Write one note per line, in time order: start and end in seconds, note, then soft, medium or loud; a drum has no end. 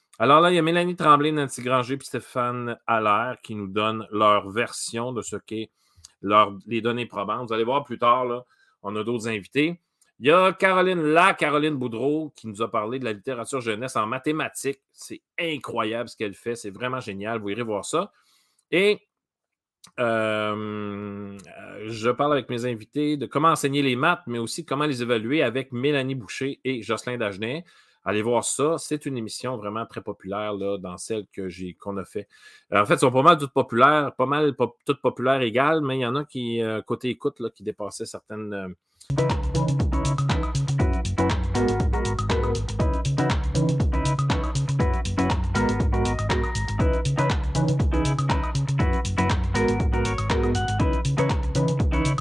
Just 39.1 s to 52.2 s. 39.18 39.28 C#3 medium
39.18 39.27 E3 medium
39.18 39.27 C#4 medium
39.18 39.30 D#4 medium
39.18 39.27 D#4 medium
39.18 39.30 E4 medium
39.18 39.27 B4 loud
39.18 39.30 B4 loud
39.18 closed hi-hat medium
39.18 shaker soft
39.30 39.51 C#2 medium
39.30 kick loud
39.30 clap loud
39.30 closed hi-hat medium
39.30 shaker soft
39.43 muted clean electric guitar stroke soft
39.43 closed hi-hat soft
39.43 shaker soft
39.54 39.66 C#3 loud
39.54 39.71 E3 loud
39.54 39.71 C#4 medium
39.54 39.71 D#4 medium
39.54 39.71 B4 loud
39.54 open hi-hat loud
39.54 shaker medium
39.68 39.78 C#3 medium
39.68 closed hi-hat medium
39.68 shaker soft
39.79 40.01 C#2 medium
39.79 muted clean electric guitar stroke soft
39.79 kick loud
39.79 closed hi-hat medium
39.79 shaker soft
39.92 40.02 E3 medium
39.92 40.02 C#4 medium
39.92 40.11 D#4 loud
39.92 40.02 D#4 medium
39.92 40.12 E4 loud
39.92 40.02 B4 loud
39.92 40.12 C#5 loud
39.92 closed hi-hat soft
39.92 shaker soft
40.05 40.16 C#3 loud
40.05 open hi-hat loud
40.05 shaker medium
40.18 40.28 C#3 medium
40.18 closed hi-hat medium
40.18 high woodblock medium
40.18 shaker soft
40.29 40.41 C#2 medium
40.29 40.40 E3 medium
40.29 40.40 C#4 medium
40.29 40.49 D#4 medium
40.29 40.40 D#4 medium
40.29 40.49 E4 medium
40.29 40.40 B4 medium
40.29 40.50 B4 medium
40.29 kick loud
40.29 clap loud
40.29 closed hi-hat medium
40.29 shaker soft
40.43 closed hi-hat soft
40.43 high woodblock medium
40.43 shaker soft
40.55 40.66 C#3 medium
40.55 open hi-hat medium
40.55 shaker medium
40.68 40.78 C#3 medium
40.68 muted clean electric guitar stroke soft
40.68 closed hi-hat medium
40.68 shaker soft
40.79 40.91 F#2 loud
40.79 40.96 F#3 medium
40.79 40.96 C#4 medium
40.79 40.99 E4 loud
40.79 40.96 E4 medium
40.79 40.99 F#4 loud
40.79 40.96 B4 medium
40.79 41.00 B4 loud
40.79 kick loud
40.79 closed hi-hat medium
40.79 shaker soft
40.93 closed hi-hat soft
40.93 shaker soft
41.05 41.16 F#1 medium
41.05 open hi-hat medium
41.05 shaker medium
41.18 41.28 F#1 loud
41.18 41.27 F#3 medium
41.18 41.27 C#4 medium
41.18 41.30 E4 medium
41.18 41.27 E4 medium
41.18 41.30 F#4 medium
41.18 41.28 B4 loud
41.18 41.30 B4 loud
41.18 closed hi-hat medium
41.18 shaker soft
41.30 kick loud
41.30 clap loud
41.30 closed hi-hat medium
41.30 shaker soft
41.43 muted clean electric guitar stroke soft
41.43 closed hi-hat soft
41.43 shaker soft
41.54 41.66 G#1 loud
41.54 41.71 G#3 loud
41.54 41.85 B3 medium
41.54 41.71 B3 medium
41.54 41.71 F#4 medium
41.54 41.85 F#4 medium
41.54 41.71 A#4 loud
41.54 41.86 A#4 loud
41.54 clap soft
41.54 open hi-hat loud
41.54 shaker medium
41.68 41.78 G#1 medium
41.68 closed hi-hat medium
41.68 shaker soft
41.80 kick loud
41.80 closed hi-hat medium
41.80 shaker soft
41.93 42.02 G#3 medium
41.93 42.11 B3 loud
41.93 42.02 B3 medium
41.93 42.02 F#4 medium
41.93 42.12 F#4 loud
41.93 42.02 A#4 loud
41.93 42.12 A#4 loud
41.93 closed hi-hat soft
41.93 shaker soft
42.05 42.16 G#1 medium
42.05 open hi-hat loud
42.05 shaker medium
42.18 42.31 G#1 medium
42.18 closed hi-hat medium
42.18 high woodblock medium
42.18 shaker soft
42.29 42.51 G#2 medium
42.29 42.40 G#3 medium
42.29 42.49 B3 medium
42.29 42.40 B3 medium
42.29 42.40 F#4 medium
42.29 42.49 F#4 medium
42.29 42.40 A#4 loud
42.29 42.50 B4 loud
42.29 kick loud
42.29 clap loud
42.29 closed hi-hat medium
42.29 shaker soft
42.43 42.52 G#3 medium
42.43 42.52 B3 medium
42.43 42.52 F#4 medium
42.43 42.52 A#4 medium
42.43 closed hi-hat soft
42.43 high woodblock medium
42.43 shaker soft
42.55 42.66 G#1 medium
42.55 open hi-hat loud
42.55 shaker medium
42.68 42.78 G#1 medium
42.68 muted clean electric guitar stroke soft
42.68 closed hi-hat medium
42.68 shaker soft
42.79 42.91 C#2 loud
42.79 42.95 E3 medium
42.79 42.96 C#4 medium
42.79 42.99 D#4 loud
42.79 42.96 D#4 medium
42.79 42.99 E4 loud
42.79 42.96 B4 medium
42.79 43.00 B4 loud
42.79 kick loud
42.79 closed hi-hat medium
42.79 shaker soft
42.94 closed hi-hat soft
42.94 shaker soft
43.05 43.17 C#3 medium
43.05 open hi-hat loud
43.05 shaker medium
43.18 43.28 C#3 medium
43.18 43.27 E3 medium
43.18 43.27 C#4 medium
43.18 43.30 D#4 medium
43.18 43.27 D#4 medium
43.18 43.30 E4 medium
43.18 43.31 F#4 loud
43.18 43.27 B4 loud
43.18 closed hi-hat medium
43.18 shaker soft
43.30 43.51 C#2 medium
43.30 kick loud
43.30 clap loud
43.30 closed hi-hat medium
43.30 shaker soft
43.43 muted clean electric guitar stroke soft
43.43 closed hi-hat soft
43.43 shaker soft
43.54 43.66 C#3 loud
43.54 43.71 E3 loud
43.54 43.71 C#4 medium
43.54 43.71 D#4 medium
43.54 43.71 B4 loud
43.54 open hi-hat loud
43.54 shaker medium
43.68 43.78 C#3 medium
43.68 closed hi-hat medium
43.68 shaker soft
43.80 44.01 C#2 medium
43.80 muted clean electric guitar stroke soft
43.80 kick loud
43.80 closed hi-hat medium
43.80 shaker soft
43.93 44.02 E3 medium
43.93 44.02 C#4 medium
43.93 44.02 D#4 medium
43.93 44.12 D#4 loud
43.93 44.12 E4 loud
43.93 44.02 B4 loud
43.93 44.12 B4 loud
43.93 closed hi-hat soft
43.93 shaker soft
44.05 44.16 C#3 medium
44.05 open hi-hat loud
44.05 shaker medium
44.18 44.28 C#3 medium
44.18 closed hi-hat medium
44.18 high woodblock medium
44.18 shaker soft
44.29 44.41 C#2 medium
44.29 44.40 E3 medium
44.29 44.40 C#4 medium
44.29 44.49 D#4 medium
44.29 44.40 D#4 medium
44.29 44.49 E4 medium
44.29 44.40 B4 medium
44.29 44.50 C#5 medium
44.29 kick loud
44.29 clap loud
44.29 closed hi-hat medium
44.29 shaker soft
44.44 closed hi-hat soft
44.44 high woodblock medium
44.44 shaker soft
44.55 44.66 C#3 loud
44.55 open hi-hat loud
44.55 shaker medium
44.68 44.78 C#3 medium
44.68 muted clean electric guitar stroke soft
44.68 closed hi-hat medium
44.68 shaker soft
44.79 44.91 F#2 loud
44.79 44.95 F#3 medium
44.79 44.96 C#4 medium
44.79 44.96 E4 medium
44.79 44.99 E4 loud
44.79 44.99 F#4 loud
44.79 44.96 B4 medium
44.79 45.00 B4 loud
44.79 kick loud
44.79 closed hi-hat medium
44.79 shaker soft
44.94 closed hi-hat soft
44.94 shaker soft
45.05 45.16 F#1 loud
45.05 open hi-hat loud
45.05 shaker medium
45.17 45.28 F#1 loud
45.17 45.27 F#3 medium
45.17 45.27 C#4 medium
45.17 45.30 E4 medium
45.17 45.27 E4 medium
45.17 45.30 F#4 medium
45.17 45.27 B4 loud
45.17 45.31 B4 loud
45.17 closed hi-hat medium
45.17 shaker soft
45.30 kick loud
45.30 clap loud
45.30 closed hi-hat medium
45.30 shaker soft
45.43 muted clean electric guitar stroke soft
45.43 closed hi-hat soft
45.43 shaker soft
45.55 45.66 G#1 loud
45.55 45.71 G#3 medium
45.55 45.85 B3 medium
45.55 45.71 B3 medium
45.55 45.85 F#4 medium
45.55 45.71 F#4 medium
45.55 45.71 A#4 loud
45.55 45.86 A#4 loud
45.55 clap soft
45.55 open hi-hat loud
45.55 shaker medium
45.68 45.78 G#1 medium
45.68 closed hi-hat medium
45.68 shaker soft
45.80 kick loud
45.80 closed hi-hat soft
45.80 shaker soft
45.92 46.02 G#3 medium
45.92 46.11 B3 loud
45.92 46.02 B3 medium
45.92 46.02 F#4 medium
45.92 46.12 F#4 loud
45.92 46.02 A#4 loud
45.92 46.12 A#4 loud
45.92 closed hi-hat soft
45.92 shaker soft
46.05 46.16 G#1 medium
46.05 46.28 D#5 medium
46.05 open hi-hat loud
46.05 shaker medium
46.19 46.28 G#1 medium
46.19 closed hi-hat medium
46.19 high woodblock medium
46.19 shaker soft
46.29 46.41 G#2 medium
46.29 46.40 G#3 medium
46.29 46.49 B3 medium
46.29 46.40 B3 medium
46.29 46.40 F#4 medium
46.29 46.49 F#4 medium
46.29 46.40 A#4 medium
46.29 46.50 A#4 loud
46.29 46.77 A#5 medium
46.29 kick loud
46.29 clap loud
46.29 closed hi-hat medium
46.29 shaker soft
46.44 closed hi-hat soft
46.44 high woodblock medium
46.44 shaker soft
46.55 46.66 G#1 loud
46.55 open hi-hat loud
46.55 shaker medium
46.68 46.78 G#1 medium
46.68 muted clean electric guitar stroke soft
46.68 closed hi-hat medium
46.68 shaker soft
46.79 46.91 C#2 loud
46.79 46.96 E3 medium
46.79 46.96 C#4 medium
46.79 46.99 D#4 loud
46.79 46.96 D#4 medium
46.79 46.99 E4 loud
46.79 46.96 B4 loud
46.79 47.00 B4 loud
46.79 kick loud
46.79 closed hi-hat soft
46.79 shaker soft
46.94 closed hi-hat soft
46.94 shaker soft
47.05 47.17 C#3 medium
47.05 open hi-hat loud
47.05 shaker medium
47.18 47.28 C#3 medium
47.18 47.27 E3 medium
47.18 47.27 C#4 medium
47.18 47.30 D#4 medium
47.18 47.27 D#4 medium
47.18 47.30 E4 medium
47.18 47.30 B4 loud
47.18 47.28 B4 loud
47.18 closed hi-hat medium
47.18 shaker soft
47.30 47.51 C#2 medium
47.30 kick loud
47.30 clap loud
47.30 closed hi-hat soft
47.30 shaker soft
47.42 muted clean electric guitar stroke soft
47.42 closed hi-hat soft
47.42 shaker soft
47.55 47.66 C#3 loud
47.55 47.71 E3 loud
47.55 47.71 C#4 medium
47.55 47.71 D#4 medium
47.55 47.71 B4 loud
47.55 open hi-hat loud
47.55 shaker medium
47.68 47.78 C#3 medium
47.68 closed hi-hat soft
47.68 shaker soft
47.79 48.01 C#2 medium
47.79 muted clean electric guitar stroke soft
47.79 kick loud
47.79 closed hi-hat soft
47.79 shaker soft
47.93 48.02 E3 medium
47.93 48.02 C#4 medium
47.93 48.11 D#4 loud
47.93 48.02 D#4 medium
47.93 48.12 E4 loud
47.93 48.12 G#4 loud
47.93 48.02 B4 medium
47.93 closed hi-hat soft
47.93 shaker soft
48.05 48.16 C#3 loud
48.05 open hi-hat loud
48.05 shaker medium
48.18 48.28 C#3 medium
48.18 closed hi-hat soft
48.18 high woodblock medium
48.18 shaker soft
48.29 48.41 C#2 medium
48.29 48.40 E3 medium
48.29 48.40 C#4 medium
48.29 48.49 D#4 medium
48.29 48.40 D#4 medium
48.29 48.49 E4 medium
48.29 48.40 B4 medium
48.29 48.49 B4 loud
48.29 kick loud
48.29 clap loud
48.29 closed hi-hat soft
48.29 shaker soft
48.44 closed hi-hat soft
48.44 high woodblock medium
48.44 shaker soft
48.55 48.66 C#3 loud
48.55 open hi-hat loud
48.55 shaker medium
48.68 48.78 C#3 medium
48.68 muted clean electric guitar stroke soft
48.68 closed hi-hat medium
48.68 shaker soft
48.79 48.91 F#2 loud
48.79 48.96 F#3 medium
48.79 48.96 C#4 medium
48.79 48.99 E4 loud
48.79 48.96 E4 medium
48.79 48.99 F#4 loud
48.79 48.96 B4 medium
48.79 49.00 B4 loud
48.79 kick loud
48.79 closed hi-hat soft
48.79 shaker soft
48.93 closed hi-hat soft
48.93 shaker soft
49.05 49.16 F#1 medium
49.05 open hi-hat loud
49.05 shaker medium
49.18 49.28 F#1 loud
49.18 49.27 F#3 medium
49.18 49.27 C#4 medium
49.18 49.30 E4 medium
49.18 49.27 E4 medium
49.18 49.30 F#4 medium
49.18 49.27 B4 loud
49.18 49.30 B4 medium
49.18 closed hi-hat medium
49.18 shaker soft
49.30 kick loud
49.30 clap loud
49.30 closed hi-hat soft
49.30 shaker soft
49.43 muted clean electric guitar stroke soft
49.43 closed hi-hat soft
49.43 shaker soft
49.54 49.66 G#1 loud
49.54 49.71 G#3 loud
49.54 49.85 B3 medium
49.54 49.71 B3 medium
49.54 49.71 F#4 medium
49.54 49.85 F#4 medium
49.54 49.71 A#4 loud
49.54 49.86 A#4 loud
49.54 clap soft
49.54 open hi-hat loud
49.54 shaker medium
49.68 49.78 G#1 medium
49.68 closed hi-hat soft
49.68 shaker soft
49.80 50.01 G#2 medium
49.80 kick loud
49.80 closed hi-hat soft
49.80 shaker soft
49.92 50.02 G#3 medium
49.92 50.11 B3 loud
49.92 50.02 B3 medium
49.92 50.12 F#4 loud
49.92 50.02 F#4 medium
49.92 50.02 A#4 loud
49.92 50.12 A#4 loud
49.92 closed hi-hat soft
49.92 shaker soft
50.05 50.16 G#1 medium
50.05 50.28 C#5 medium
50.05 open hi-hat loud
50.05 shaker medium
50.18 50.28 G#1 medium
50.18 closed hi-hat medium
50.18 high woodblock medium
50.18 shaker soft
50.29 50.40 G#3 medium
50.29 50.49 B3 medium
50.29 50.40 B3 medium
50.29 50.49 F#4 medium
50.29 50.40 F#4 medium
50.29 50.41 A#4 loud
50.29 50.50 A#4 medium
50.29 50.53 D#5 medium
50.29 kick loud
50.29 clap loud
50.29 closed hi-hat soft
50.29 shaker soft
50.43 50.52 G#3 medium
50.43 50.52 B3 medium
50.43 50.52 F#4 medium
50.43 50.53 A#4 loud
50.43 closed hi-hat soft
50.43 high woodblock medium
50.43 shaker soft
50.55 50.66 G#1 medium
50.55 50.78 F#5 medium
50.55 open hi-hat loud
50.55 shaker medium
50.68 50.78 G#1 medium
50.68 muted clean electric guitar stroke soft
50.68 closed hi-hat soft
50.68 shaker soft
50.79 50.91 C#2 medium
50.79 50.96 E3 medium
50.79 50.96 C#4 medium
50.79 50.99 D#4 loud
50.79 50.96 D#4 medium
50.79 50.99 E4 loud
50.79 50.96 B4 medium
50.79 51.00 B4 loud
50.79 kick loud
50.79 closed hi-hat soft
50.79 shaker soft
50.93 closed hi-hat soft
50.93 shaker soft
51.05 51.16 C#3 loud
51.05 open hi-hat loud
51.05 shaker medium
51.18 51.28 C#3 medium
51.18 51.27 E3 medium
51.18 51.27 C#4 medium
51.18 51.30 D#4 medium
51.18 51.27 D#4 medium
51.18 51.30 E4 medium
51.18 51.28 B4 loud
51.18 51.30 C#5 loud
51.18 closed hi-hat soft
51.18 shaker soft
51.30 51.51 C#2 medium
51.30 kick loud
51.30 clap loud
51.30 closed hi-hat medium
51.30 shaker soft
51.43 muted clean electric guitar stroke soft
51.43 closed hi-hat soft
51.43 shaker soft
51.55 51.66 C#3 loud
51.55 51.71 E3 loud
51.55 51.71 C#4 medium
51.55 51.71 D#4 medium
51.55 51.71 B4 loud
51.55 open hi-hat loud
51.55 shaker medium
51.68 51.78 C#3 medium
51.68 closed hi-hat soft
51.68 shaker soft
51.79 52.01 C#2 medium
51.79 muted clean electric guitar stroke soft
51.79 kick loud
51.79 closed hi-hat medium
51.79 shaker soft
51.92 52.02 E3 medium
51.92 52.02 C#4 medium
51.92 52.11 D#4 loud
51.92 52.02 D#4 medium
51.92 52.12 E4 loud
51.92 52.02 B4 loud
51.92 52.12 C#5 loud
51.92 closed hi-hat soft
51.92 shaker soft
52.05 52.16 C#3 loud
52.05 open hi-hat loud
52.05 shaker medium